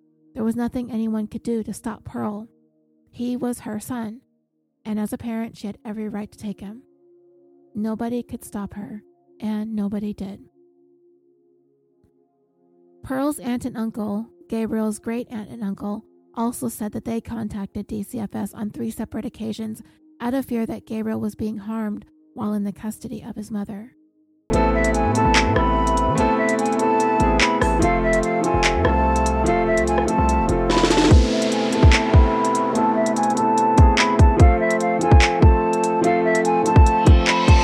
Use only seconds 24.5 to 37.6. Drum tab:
HH |x--------x--x-----x-----x--------------x--x-----|x--------x--x-x-x-x-----x-----x-----------o-----|x--------x--x-----x-----x--------------x--x-----|x--------x--x-----x-----x-----x-----------x-----|
CP |------------------------x-----------------------|------------------------------------x-----------|------------------------x-----------------------|------------------------------------------------|
SD |------------------------------r-----------------|------------------------------------------r-----|------------------------------r-----------------|---------------r--------------------o-o-o-o-o-o-|
BD |------------------------------------------------|------------------------------------------------|------------------------------------------------|------------------------------------------------|

HH |x--------x--x-----x-----x--------------x--x-----|x--------x--x-x-x-x-----x-----x-----------x-----|x--------x--x-----x-----x--------------x--x-----|x--------x--x-----x-----x-----x-----------x-----|
CP |------------------------x-----------------------|------------------------------------x-----------|------------------------x-----------------------|------------------------------------x-----------|
SD |------------------------------------------------|------------------------------------------------|------------------------------------------------|------------------------------------------------|
BD |o--------------------o--------o-----------------|------------------------------o-----------o-----|o--------------------o--------o-----------------|---------------------o--------o-----------o-----|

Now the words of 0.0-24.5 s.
there was nothing anyone could do to stop Pearl. He was her son, and as a parent, she had every right to take him. Nobody could stop her, and nobody did. Pearl's aunt and uncle, Gabriel's great aunt and uncle, also said that they contacted DCFS on three separate occasions out of fear that Gabriel was being harmed while in the custody of his mother.